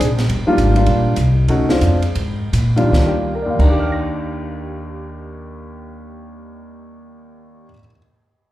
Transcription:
0.00 upright bass A#1, kick, hi-hat pedal, ride
0.18 snare, ride
0.29 upright bass G1, kick, ride
0.47 grand piano G3 A#3 D4 F4, muted upright bass stroke
0.58 upright bass G#1, kick, hi-hat pedal, ride
0.76 grand piano G3 A#3 D4 F4, ride
0.86 upright bass A#1, kick, ride
1.16 upright bass C2, kick, hi-hat pedal, ride
1.48 upright bass D2, grand piano A3 C#4 D#4 F#4, kick, ride
1.69 grand piano G#3 C4 D4 F4, snare
1.81 upright bass F2, kick, hi-hat pedal, ride
2.02 ride
2.15 upright bass G#2, kick, ride
2.53 upright bass A#2, kick, hi-hat pedal, ride
2.76 grand piano D#2 G3 A#3 D4 F4, ride
2.81 grand piano D#2
2.89 upright bass D#2, grand piano D#3, kick
2.93 snare
2.98 grand piano D4
3.06 grand piano G4
3.35 grand piano A#4
3.42 grand piano D#2 D5
3.50 grand piano F5
3.54 grand piano D#3
3.59 upright bass D#2, grand piano A#5, kick, crash
3.63 grand piano D4
3.69 grand piano G4 D6
3.80 grand piano F6
3.92 grand piano A#6

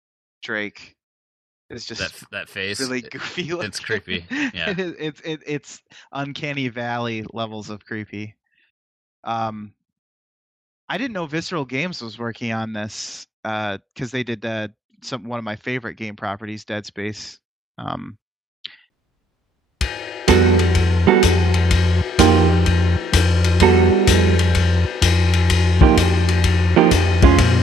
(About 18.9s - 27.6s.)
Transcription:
19.81 kick, ride
20.28 tonewheel organ F2, hollow-body jazz guitar G3 B3 F#4 A4, kick, hi-hat pedal, ride
20.59 ride
20.75 kick, ride
21.07 hollow-body jazz guitar G3 B3 F#4 A4
21.23 tonewheel organ F2, kick, hi-hat pedal, ride
21.54 ride
21.71 kick, ride
22.18 tonewheel organ F2, hollow-body jazz guitar F3 A#3 D#4 G4, kick, hi-hat pedal, ride
22.66 kick, ride
23.12 tonewheel organ F2, kick, hi-hat pedal, ride
23.44 ride
23.60 hollow-body jazz guitar G3 B3 F#4 A4, kick, ride
24.07 tonewheel organ F2, kick, hi-hat pedal, ride
24.39 ride
24.55 kick, ride
25.01 tonewheel organ F2, kick, hi-hat pedal, ride
25.33 ride
25.50 kick, ride
25.81 hollow-body jazz guitar F3 A#3 D#4 G4, kick
25.97 tonewheel organ F2, kick, hi-hat pedal, ride
26.28 ride
26.44 kick, ride
26.76 hollow-body jazz guitar F3 A#3 D#4 G4
26.91 tonewheel organ F2, kick, hi-hat pedal, ride
27.22 hollow-body jazz guitar G#3 C#4 F4, kick, ride
27.38 tonewheel organ A#2, kick, ride

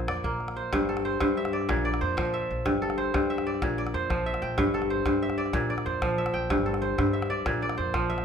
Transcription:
Already playing: kora A#2 C5
0.00 calabash click
0.08 upright bass F2, kora D5, calabash click
0.24 upright bass A#1, kora A#3, calabash thump
0.40 calabash click
0.48 calabash click
0.56 kora C5
0.73 upright bass G1, kora G2, calabash thump, calabash click
0.89 kora A4, calabash click
0.97 calabash click
1.05 kora C5
1.20 kora G2, upright bass G2, calabash thump, calabash click
1.37 kora E5
1.45 calabash click
1.53 kora D5
1.61 calabash click
1.69 upright bass A#1, kora A#2, calabash thump, calabash click
1.85 kora D5
1.94 calabash click
2.01 upright bass F2, kora C5
2.17 upright bass A#1, kora F3, calabash thump, calabash click
2.34 kora E5
2.51 upright bass A#1
2.65 upright bass G1, kora G2, calabash thump, calabash click
2.82 kora A4, calabash click
2.90 calabash click
2.98 kora C5
3.14 kora G2, upright bass G2, calabash thump, calabash click
3.30 kora E5
3.38 calabash click
3.47 kora D5
3.54 calabash click
3.62 upright bass A#1, kora A#2, calabash thump, calabash click
3.78 kora D5
3.87 calabash click
3.94 upright bass F2, kora C5
4.10 upright bass A#1, kora F3, calabash thump, calabash click
4.26 kora E5
4.34 calabash click
4.42 upright bass A#1, kora G5
4.58 upright bass G1, kora G2, calabash thump, calabash click
4.74 kora A4, calabash click
4.82 calabash click
4.90 kora C5
5.06 kora G2, upright bass G2, calabash thump, calabash click
5.22 kora E5
5.30 calabash click
5.38 kora D5
5.46 calabash click
5.53 upright bass A#1, kora A#2, calabash thump, calabash click
5.70 kora D5
5.78 calabash click
5.86 upright bass F2, kora C5
6.02 upright bass A#1, kora F3, calabash thump, calabash click
6.18 kora E5
6.26 calabash click
6.34 upright bass A#1, kora G5
6.50 upright bass G1, kora G2, calabash thump, calabash click
6.66 kora A4
6.74 calabash click
6.82 kora C5
6.98 kora G2, upright bass G2, calabash thump, calabash click
7.07 calabash click
7.13 kora E5, calabash click
7.22 calabash click
7.30 kora D5, calabash click
7.46 upright bass A#1, kora A#2, calabash thump, calabash click
7.62 kora D5, calabash click
7.69 calabash click
7.78 upright bass F2, kora C5
7.94 upright bass A#1, kora F3, calabash thump, calabash click
8.10 kora E5
8.18 calabash click

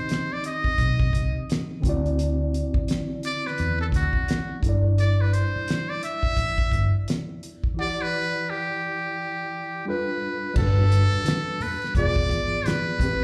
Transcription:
Already playing: tine electric piano D#3 C4 D#4 G4 D#5, muted trumpet C5
0.09 snare, closed hi-hat
0.33 muted trumpet D5
0.44 muted trumpet D#5, closed hi-hat
0.64 kick
0.78 fingered electric bass B1, kick, closed hi-hat
1.00 kick
1.13 fingered electric bass C2, kick, closed hi-hat
1.50 snare, closed hi-hat
1.80 tine electric piano D3 C4, kick
1.85 fingered electric bass D2, tine electric piano E4 F#4, closed hi-hat
1.89 tine electric piano D5
2.06 closed hi-hat
2.19 closed hi-hat
2.54 closed hi-hat
2.74 muted fingered electric bass stroke, kick
2.88 snare, closed hi-hat
3.23 muted trumpet D5, closed hi-hat
3.47 muted trumpet B4, snare
3.58 fingered electric bass E2, closed hi-hat
3.81 muted trumpet A4
3.92 fingered electric bass D2, muted trumpet F#4, kick, closed hi-hat
4.13 kick
4.28 snare, closed hi-hat
4.60 fingered electric bass G1, tine electric piano G3 D4, kick, closed hi-hat
4.64 tine electric piano E4 A4
4.69 tine electric piano D5
4.98 muted trumpet D5, closed hi-hat
5.21 muted trumpet B4
5.33 muted trumpet C5, closed hi-hat
5.56 muted fingered electric bass stroke
5.68 snare, closed hi-hat
5.89 muted trumpet D5
6.03 muted trumpet E5, closed hi-hat
6.23 kick
6.37 fingered electric bass A1, kick, closed hi-hat
6.58 kick
6.72 fingered electric bass G1, kick, closed hi-hat
7.08 snare, closed hi-hat
7.43 closed hi-hat
7.64 kick
7.74 tine electric piano E3 E4
7.79 tine electric piano G4 F#5, muted trumpet D5
7.83 tine electric piano D5
8.02 muted trumpet B4
8.50 muted trumpet G4
9.85 tine electric piano G3 D4 F4 A4, muted trumpet B4
9.90 tine electric piano B4
10.54 fingered electric bass G1, tine electric piano G3 D4, kick, crash, muted conga, low conga
10.58 tine electric piano F#4 A4, muted trumpet A4
10.63 tine electric piano B4
10.78 muted conga, high conga
10.92 closed hi-hat
11.14 muted fingered electric bass stroke
11.24 closed hi-hat, muted conga, high conga
11.28 snare
11.60 muted trumpet B4, open hi-hat, low conga
11.82 snare, closed hi-hat
11.95 fingered electric bass E1, tine electric piano E3 B3 F4 G#4, muted trumpet D5, kick, closed hi-hat, muted conga
11.99 tine electric piano D5
12.16 kick, muted conga
12.29 fingered electric bass G#1, kick, closed hi-hat
12.66 muted trumpet B4, snare, closed hi-hat, muted conga, high conga
12.88 muted conga
12.97 fingered electric bass A1, tine electric piano A2 A3, kick, closed hi-hat, low conga
13.01 tine electric piano C4 G4
13.06 tine electric piano B4

